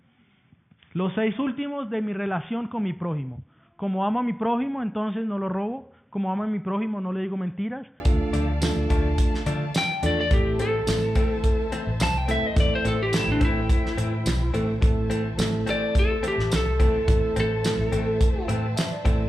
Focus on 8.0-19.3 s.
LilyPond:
<<
  \new Staff \with { instrumentName = "String section" } { \time 4/4 \key a \minor \tempo 4 = 106 << { a''1 | a''1 | g''1 | a''1~ |
a''1 | } \\ { <d'' f''>1 | <c'' e''>1~ | <c'' e''>1 | <c'' e''>1~ |
<c'' e''>1 | } >> }
  \new Staff \with { instrumentName = "Lead electric guitar" } { \time 4/4 \key a \minor r2. g''8 d''16 d''16 | g'8 a'2 r8 a''16 g''16 e''16 dis''16 | d''16 c''16 a'16 g'16 e'16 d'16 e'2 r8 | r4. d''8 a'8 g'8 a'4~ |
a'8 a'2 r4. | }
  \new Staff \with { instrumentName = "Tine electric piano" } { \time 4/4 \key a \minor << { r1 | r1 | r1 | r1 |
r2 r8 g''8 e''16 d''8. | } \\ { <a d' f' a'>8 r8 <a d' f' a'>4. r4 <a d' f' a'>8 | <a c' e' a'>8 r8 <a c' e' a'>4. r4 <a c' e' a'>8 | <a c' e' a'>8 r8 <a c' e' a'>4. r4 <a c' e' a'>8 | <a c' e' a'>8 r8 <a c' e' a'>4. r4 <a c' e' a'>8 |
<a c' e' a'>8 r8 <a c' e' a'>4. r4 <a c' e' a'>8 | } >> }
  \new Staff \with { instrumentName = "Clean electric guitar" } { \time 4/4 \key a \minor r8 <f a d'>8 r8 <f a d'>8 r8 <f a d'>8 r8 <f a d'>8 | r8 <e a c'>8 r8 <e a c'>8 r8 <e a c'>8 r8 <e a c'>8 | r8 <e a c'>8 r8 <e a c'>8 r8 <e a c'>8 r8 <e a c'>8 | r8 <e a c'>8 r8 <e a c'>8 r8 <e a c'>8 r8 <e a c'>8 |
r8 <e a c'>8 r8 <e a c'>8 r8 <e a c'>8 r8 <e a c'>8 | }
  \new Staff \with { instrumentName = "Fingered electric bass" } { \clef bass \time 4/4 \key a \minor d,16 r16 d,8. d,16 d,8 r8 d8 r8 e,8 | a,,4 a,,8 r4 r16 a,,16 c,8. r16 | a,,16 r16 a,,8. a,,16 a,,8 r8 a,8 b,,8 a,,8 | a,,4 a,,8 r4 r16 a,,16 c,8. r16 |
a,,16 r16 a,,8. a,,16 a,,8 r8 a,8 r8 a,,8 | }
  \new DrumStaff \with { instrumentName = "Drums" } \drummode { \time 4/4 <hh bd>8 hh8 <hh sn tamb>8 <hh bd>8 <hh bd>16 sn16 hh8 <hh sn tamb>8 hh8 | <hh bd>8 hh8 <hh sn tamb>8 <hh bd>8 <hh bd>8 hh8 <hh sn tamb>8 hh8 | <hh bd>8 hh8 <hh sn tamb>8 <hh bd>8 <hh bd>16 sn16 hh8 <hh sn tamb>8 hh8 | <hh bd>8 hh8 <hh sn tamb>8 hh8 <hh bd>8 hh16 sn16 <hh sn tamb>8 <hh bd>8 |
<hh bd>8 hh8 <hh sn tamb>8 hh8 <hh bd>8 hh8 <hh sn tamb>8 <hh bd>8 | }
>>